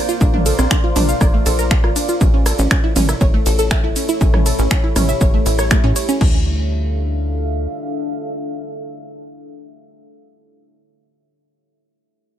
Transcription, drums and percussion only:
0.09 shaker medium
0.21 kick loud
0.21 ride medium
0.21 shaker medium
0.34 mid tom medium
0.46 open hi-hat loud
0.46 ride medium
0.46 shaker medium
0.59 cross-stick medium
0.59 shaker medium
0.71 finger snap loud
0.71 kick loud
0.71 shaker medium
0.96 mid tom medium
0.96 open hi-hat loud
0.96 ride medium
0.96 shaker medium
1.09 shaker medium
1.21 kick loud
1.21 cross-stick medium
1.21 ride medium
1.21 shaker medium
1.46 open hi-hat loud
1.46 ride medium
1.46 shaker medium
1.59 shaker medium
1.71 finger snap loud
1.71 kick loud
1.71 shaker medium
1.84 cross-stick medium
1.96 open hi-hat loud
1.96 ride medium
1.96 shaker medium
2.09 shaker medium
2.21 kick loud
2.21 ride medium
2.21 shaker medium
2.46 cross-stick medium
2.46 open hi-hat loud
2.46 ride medium
2.46 shaker medium
2.59 shaker medium
2.71 finger snap loud
2.71 kick loud
2.71 ride medium
2.71 shaker medium
2.96 mid tom medium
2.96 open hi-hat loud
2.96 ride medium
2.96 shaker medium
3.09 cross-stick medium
3.09 shaker medium
3.21 kick loud
3.21 ride medium
3.21 shaker medium
3.46 open hi-hat loud
3.46 ride medium
3.46 shaker medium
3.59 shaker medium
3.71 finger snap loud
3.71 kick loud
3.71 cross-stick soft
3.71 shaker medium
3.96 open hi-hat loud
3.96 ride medium
3.96 shaker medium
4.09 shaker medium
4.21 kick loud
4.21 ride medium
4.21 shaker medium
4.34 cross-stick soft
4.34 mid tom medium
4.46 open hi-hat loud
4.46 ride medium
4.46 shaker medium
4.59 shaker medium
4.71 finger snap loud
4.71 kick loud
4.71 shaker medium
4.96 cross-stick medium
4.96 mid tom loud
4.96 open hi-hat loud
4.96 ride medium
4.96 shaker medium
5.09 shaker medium
5.21 kick loud
5.21 ride medium
5.21 shaker medium
5.46 open hi-hat loud
5.46 ride medium
5.46 shaker medium
5.59 cross-stick medium
5.59 shaker medium
5.71 finger snap loud
5.71 kick loud
5.71 ride medium
5.71 shaker medium
5.96 open hi-hat loud
5.96 ride medium
5.96 shaker medium
6.09 shaker medium
6.21 kick loud
6.21 crash medium

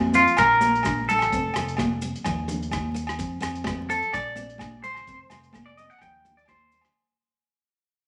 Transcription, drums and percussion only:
0.14 closed hi-hat soft
0.14 muted conga soft
0.14 maracas medium
0.28 closed hi-hat soft
0.37 kick medium
0.37 cross-stick medium
0.37 closed hi-hat soft
0.37 muted conga soft
0.37 low agogo medium
0.37 maracas medium
0.61 closed hi-hat soft
0.61 high conga medium
0.61 maracas medium
0.75 closed hi-hat soft
0.83 kick medium
0.83 cross-stick medium
0.83 closed hi-hat soft
0.83 high conga medium
0.83 low agogo medium
0.83 maracas medium
1.09 closed hi-hat soft
1.09 maracas medium
1.19 cross-stick medium
1.19 closed hi-hat soft
1.19 low agogo medium
1.19 maracas soft
1.32 kick medium
1.32 closed hi-hat soft
1.32 muted conga soft
1.32 maracas medium
1.54 cross-stick medium
1.54 closed hi-hat soft
1.54 muted conga soft
1.54 low agogo medium
1.54 maracas medium
1.68 closed hi-hat soft
1.77 kick medium
1.77 cross-stick medium
1.77 closed hi-hat medium
1.77 high conga medium
1.77 low agogo medium
1.77 maracas medium
2.01 closed hi-hat soft
2.01 muted conga soft
2.01 maracas loud
2.16 closed hi-hat soft
2.24 kick medium
2.24 cross-stick medium
2.24 closed hi-hat soft
2.24 muted conga soft
2.24 low conga medium
2.24 low agogo medium
2.24 maracas medium
2.48 closed hi-hat medium
2.48 high conga medium
2.48 low conga medium
2.48 maracas medium
2.63 closed hi-hat soft
2.71 kick medium
2.71 cross-stick medium
2.71 closed hi-hat medium
2.71 high conga medium
2.71 low agogo medium
2.71 maracas medium
2.96 closed hi-hat soft
2.96 maracas medium
3.07 cross-stick medium
3.07 closed hi-hat soft
3.07 low agogo medium
3.07 maracas soft
3.18 kick medium
3.18 closed hi-hat soft
3.18 muted conga soft
3.18 maracas medium
3.41 cross-stick medium
3.41 closed hi-hat soft
3.41 muted conga soft
3.41 low agogo medium
3.41 maracas medium
3.55 closed hi-hat soft
3.64 kick medium
3.64 cross-stick medium
3.64 closed hi-hat soft
3.64 high conga medium
3.64 low agogo medium
3.64 maracas medium
3.89 closed hi-hat soft
3.89 muted conga soft
3.89 maracas medium
4.03 closed hi-hat soft
4.13 kick medium
4.13 cross-stick medium
4.13 closed hi-hat soft
4.13 muted conga soft
4.13 low agogo medium
4.13 maracas medium
4.36 closed hi-hat soft
4.36 high conga medium
4.36 maracas medium
4.50 closed hi-hat soft
4.58 kick medium
4.58 cross-stick medium
4.58 closed hi-hat soft
4.58 high conga medium
4.58 low agogo medium
4.58 maracas medium
4.84 closed hi-hat soft
4.84 maracas medium
4.94 cross-stick medium
4.94 closed hi-hat soft
4.94 low agogo medium
4.94 maracas soft
5.06 kick medium
5.06 closed hi-hat soft
5.06 muted conga soft
5.06 maracas medium
5.30 cross-stick medium
5.30 closed hi-hat soft
5.30 low agogo medium
5.30 maracas medium
5.44 closed hi-hat soft
5.44 maracas soft
5.53 kick medium
5.53 cross-stick medium
5.53 closed hi-hat soft
5.53 high conga medium
5.53 low agogo medium
5.53 maracas medium
5.76 closed hi-hat soft
5.76 muted conga soft
5.76 maracas medium
5.91 closed hi-hat soft
5.98 kick medium
5.98 cross-stick medium
5.98 closed hi-hat soft
5.98 muted conga soft
5.98 low conga medium
5.98 low agogo medium
5.98 maracas medium
6.25 closed hi-hat soft
6.25 high conga medium
6.25 low conga medium
6.25 maracas medium
6.38 closed hi-hat soft
6.38 maracas soft
6.46 kick medium
6.46 cross-stick medium
6.46 closed hi-hat soft
6.46 high conga medium
6.46 low agogo medium
6.46 maracas medium
6.72 closed hi-hat soft
6.72 maracas medium
6.81 cross-stick medium
6.81 closed hi-hat soft
6.81 low agogo medium
6.81 maracas soft

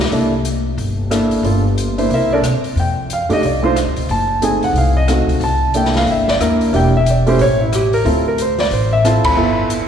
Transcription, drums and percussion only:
0.12 open hi-hat soft
0.45 closed hi-hat soft
0.78 open hi-hat soft
1.11 cross-stick medium
1.11 closed hi-hat medium
1.31 open hi-hat soft
1.44 open hi-hat soft
1.78 closed hi-hat medium
1.98 open hi-hat soft
2.10 open hi-hat soft
2.44 cross-stick medium
2.44 closed hi-hat soft
2.64 open hi-hat soft
2.77 open hi-hat soft
3.10 closed hi-hat soft
3.30 open hi-hat soft
3.43 open hi-hat soft
3.76 cross-stick medium
3.76 closed hi-hat soft
3.96 open hi-hat soft
4.09 open hi-hat soft
4.42 closed hi-hat soft
4.63 open hi-hat soft
4.76 open hi-hat soft
5.08 cross-stick medium
5.08 closed hi-hat medium
5.29 open hi-hat soft
5.41 open hi-hat soft
5.74 closed hi-hat soft
5.85 snare soft
5.94 snare soft
5.94 open hi-hat soft
6.07 open hi-hat soft
6.28 snare soft
6.41 cross-stick medium
6.41 closed hi-hat soft
6.61 open hi-hat soft
6.74 open hi-hat soft
7.06 closed hi-hat medium
7.27 open hi-hat soft
7.39 open hi-hat soft
7.73 cross-stick medium
7.73 closed hi-hat medium
7.93 open hi-hat soft
8.06 open hi-hat soft
8.38 closed hi-hat medium
8.58 snare soft
8.58 open hi-hat soft
8.71 open hi-hat soft
9.05 cross-stick medium
9.05 closed hi-hat medium
9.24 kick medium
9.24 ride medium
9.70 closed hi-hat medium

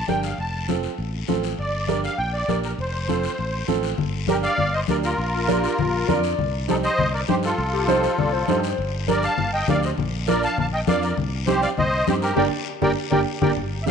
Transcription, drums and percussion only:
0.08 high conga medium
0.08 short guiro medium
0.23 short guiro medium
0.38 high conga soft
0.38 long guiro medium
0.68 high conga medium
0.68 short guiro medium
0.83 short guiro medium
0.98 high conga soft
0.98 long guiro medium
1.28 high conga medium
1.28 short guiro medium
1.43 short guiro medium
1.59 high conga soft
1.59 long guiro medium
1.88 high conga medium
1.88 short guiro medium
2.04 short guiro medium
2.19 high conga soft
2.19 long guiro medium
2.49 high conga medium
2.49 short guiro medium
2.64 short guiro medium
2.79 high conga soft
2.79 long guiro medium
3.09 high conga medium
3.09 short guiro medium
3.24 short guiro medium
3.38 high conga soft
3.38 long guiro medium
3.68 high conga medium
3.68 short guiro medium
3.83 short guiro medium
3.98 high conga soft
3.98 low conga medium
3.98 long guiro medium
4.28 high conga medium
4.28 short guiro medium
4.43 short guiro medium
4.58 high conga soft
4.58 low conga medium
4.58 long guiro medium
4.88 high conga medium
4.88 short guiro medium
5.03 short guiro medium
5.18 high conga soft
5.18 long guiro medium
5.49 high conga medium
5.49 short guiro medium
5.64 short guiro medium
5.79 high conga soft
5.79 low conga medium
5.79 long guiro medium
6.09 high conga medium
6.09 low conga medium
6.09 short guiro medium
6.23 short guiro medium
6.39 high conga soft
6.39 low conga medium
6.39 long guiro medium
6.68 high conga medium
6.68 short guiro medium
6.83 short guiro medium
6.98 high conga soft
6.98 low conga medium
6.98 long guiro medium
7.28 high conga medium
7.28 short guiro medium
7.43 short guiro medium
7.58 high conga soft
7.58 long guiro medium
7.88 high conga medium
7.88 short guiro medium
8.03 short guiro medium
8.18 high conga soft
8.18 low conga medium
8.18 long guiro medium
8.48 high conga medium
8.48 short guiro medium
8.63 short guiro medium
8.78 high conga soft
8.78 long guiro medium
9.08 high conga medium
9.08 short guiro medium
9.23 short guiro medium
9.38 high conga soft
9.38 low conga medium
9.38 long guiro medium
9.68 high conga medium
9.68 low conga medium
9.68 short guiro medium
9.83 short guiro medium
9.98 high conga soft
9.98 low conga medium
9.98 long guiro medium
10.27 high conga medium
10.27 short guiro medium
10.43 short guiro medium
10.58 high conga soft
10.58 low conga medium
10.58 long guiro medium
10.87 high conga medium
10.87 short guiro medium
11.02 short guiro medium
11.18 high conga soft
11.18 low conga medium
11.18 long guiro medium
11.47 high conga medium
11.47 short guiro medium
11.62 short guiro medium
11.77 high conga soft
11.77 low conga medium
11.77 long guiro medium
12.07 high conga medium
12.07 short guiro medium
12.22 short guiro medium
12.37 low conga loud
12.37 long guiro loud
12.82 low conga loud
12.82 long guiro medium
13.12 low conga medium
13.12 long guiro loud
13.42 low conga loud
13.42 long guiro medium
13.57 high conga soft
13.57 low conga medium
13.57 long guiro medium
13.87 high conga medium
13.87 short guiro medium

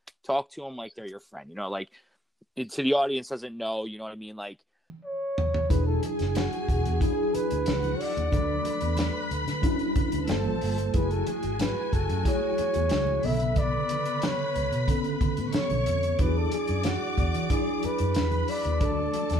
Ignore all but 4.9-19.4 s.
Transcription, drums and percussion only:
5.38 floor tom medium
5.54 floor tom medium
5.70 kick medium
5.70 closed hi-hat medium
5.70 muted conga soft
6.03 closed hi-hat medium
6.03 muted conga soft
6.19 snare soft
6.19 closed hi-hat soft
6.35 snare loud
6.35 closed hi-hat medium
6.35 high conga medium
6.53 closed hi-hat soft
6.69 kick medium
6.69 closed hi-hat medium
6.85 closed hi-hat soft
7.01 kick medium
7.01 closed hi-hat medium
7.34 closed hi-hat medium
7.34 muted conga soft
7.51 closed hi-hat medium
7.66 snare loud
7.66 closed hi-hat medium
7.66 high conga medium
7.83 closed hi-hat soft
7.83 high conga medium
8.01 open hi-hat medium
8.17 closed hi-hat soft
8.32 kick medium
8.32 closed hi-hat medium
8.32 muted conga soft
8.65 closed hi-hat medium
8.65 muted conga medium
8.81 closed hi-hat soft
8.97 snare loud
8.97 closed hi-hat medium
8.97 high conga medium
9.31 closed hi-hat medium
9.48 snare soft
9.48 closed hi-hat soft
9.63 kick medium
9.63 closed hi-hat loud
9.63 muted conga soft
9.79 closed hi-hat soft
9.96 kick medium
9.96 closed hi-hat medium
9.96 muted conga medium
9.96 low conga medium
10.12 closed hi-hat medium
10.28 snare loud
10.28 closed hi-hat medium
10.28 high conga medium
10.44 high conga medium
10.61 open hi-hat medium
10.78 closed hi-hat soft
10.94 kick medium
10.94 closed hi-hat medium
10.94 muted conga soft
11.11 closed hi-hat soft
11.27 closed hi-hat medium
11.27 muted conga soft
11.43 closed hi-hat soft
11.59 snare loud
11.59 closed hi-hat medium
11.59 high conga medium
11.93 kick medium
11.93 closed hi-hat medium
12.10 closed hi-hat soft
12.25 kick medium
12.25 closed hi-hat medium
12.25 muted conga soft
12.58 closed hi-hat medium
12.58 muted conga medium
12.74 closed hi-hat medium
12.89 snare loud
12.89 closed hi-hat medium
12.89 high conga medium
13.07 high conga medium
13.23 open hi-hat medium
13.40 closed hi-hat soft
13.56 kick loud
13.56 closed hi-hat medium
13.56 muted conga soft
13.89 closed hi-hat medium
13.89 muted conga medium
14.05 closed hi-hat soft
14.22 snare loud
14.22 closed hi-hat medium
14.22 high conga medium
14.56 closed hi-hat medium
14.73 closed hi-hat soft
14.88 kick medium
14.88 closed hi-hat medium
15.04 closed hi-hat soft
15.21 kick medium
15.21 closed hi-hat medium
15.21 muted conga soft
15.21 low conga medium
15.37 closed hi-hat medium
15.53 snare loud
15.53 closed hi-hat medium
15.53 high conga medium
15.70 closed hi-hat soft
15.70 high conga medium
15.86 closed hi-hat medium
16.03 closed hi-hat soft
16.19 kick medium
16.19 closed hi-hat medium
16.19 muted conga soft
16.52 closed hi-hat medium
16.52 muted conga medium
16.68 closed hi-hat soft
16.84 snare loud
16.84 closed hi-hat medium
16.84 high conga medium
17.18 kick medium
17.18 closed hi-hat medium
17.35 closed hi-hat soft
17.50 kick medium
17.50 closed hi-hat medium
17.83 closed hi-hat medium
17.83 muted conga soft
17.98 closed hi-hat medium
18.14 snare loud
18.14 closed hi-hat medium
18.14 high conga medium
18.32 closed hi-hat soft
18.32 high conga medium
18.48 open hi-hat medium
18.64 closed hi-hat soft
18.81 kick medium
18.81 closed hi-hat medium
18.81 muted conga soft
19.14 closed hi-hat medium
19.14 muted conga medium
19.30 snare soft
19.30 closed hi-hat soft

